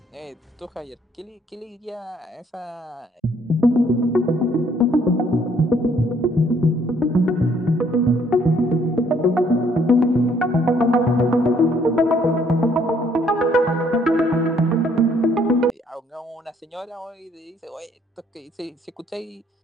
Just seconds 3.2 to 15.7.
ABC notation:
X:1
M:4/4
L:1/16
Q:1/4=115
K:B
V:1 name="Synth arpeggio sound"
B,, z E, B, B, B,, z F E, B, E, z B, D F, F | B,, z E, B, B, B,, z F E, B, E, z B, D F, F | B,, z E, B, B, B,, z F E, B, E, z B, D F, F | B,, z E, B, B, B,, z F E, B, A, B, B,, B,, B, B,, |
E, z A, E E E, z E, A, E A, z E G B, B | E, z A, E E E, z E, A, E A, z E G B, B |]